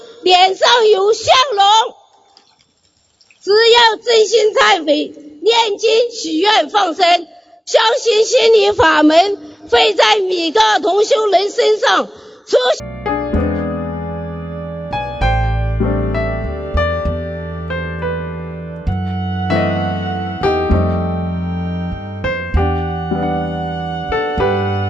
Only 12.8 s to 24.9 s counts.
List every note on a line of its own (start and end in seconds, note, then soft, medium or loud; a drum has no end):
12.80 13.30 B1 medium
12.80 13.31 B2 medium
12.80 13.33 F3 soft
12.80 13.33 A3 soft
12.80 13.34 A3 soft
12.80 13.33 B3 soft
12.80 13.06 D4 medium
12.80 18.83 D5 medium
12.80 13.08 F5 medium
13.06 13.37 D4 medium
13.06 14.87 G#4 medium
13.33 14.86 E2 medium
13.33 15.19 G#3 soft
13.33 15.20 B3 soft
13.33 15.21 C4 soft
13.33 18.84 D4 medium
13.33 15.05 G#4 soft
13.39 15.22 D4 medium
14.91 15.18 B1 medium
14.91 15.19 G#5 medium
15.21 16.40 A1 medium
15.21 18.84 G4 soft
15.21 18.85 A4 soft
15.21 17.02 C5 medium
15.21 16.16 G5 medium
15.80 18.86 G3 soft
15.80 18.87 A3 soft
15.84 18.88 C4 soft
15.84 18.88 D4 soft
16.14 16.78 E5 medium
16.44 16.72 D2 soft
16.74 17.02 E2 medium
16.74 17.64 D5 medium
17.05 18.84 E2 medium
17.70 17.96 C5 medium
18.02 18.72 B4 medium
18.87 20.38 F#2 medium
18.87 20.69 E3 medium
18.87 22.38 A4 soft
18.87 20.69 F#5 medium
19.50 20.71 E3 soft
19.50 20.70 A3 soft
19.50 20.71 C4 soft
19.50 20.39 E5 medium
19.56 19.58 D#5 medium
20.41 20.68 E2 medium
20.41 22.22 G4 medium
20.45 20.73 D#4 medium
20.69 21.89 F2 medium
20.69 22.53 G3 soft
20.69 22.54 A3 soft
20.69 22.55 C4 soft
20.69 22.38 D#4 medium
20.69 22.38 G5 medium
20.74 22.55 D#4 medium
21.92 22.21 G2 soft
22.24 22.52 F2 medium
22.24 22.51 C5 medium
22.54 24.05 E2 medium
22.54 24.89 D4 medium
22.54 23.43 G4 medium
22.54 24.89 F#5 medium
22.59 23.17 D4 soft
23.11 24.89 G3 soft
23.11 24.89 B3 soft
23.18 24.89 D4 soft
23.23 24.89 F#5 soft
24.09 24.40 A4 medium
24.09 muted upright bass stroke soft
24.38 24.89 G2 medium
24.38 24.89 G4 medium
24.38 24.89 B4 medium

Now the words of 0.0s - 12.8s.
脸上有笑容。只要真心忏悔、念经、许愿、放生，相信心灵法门会在每个同修人身上出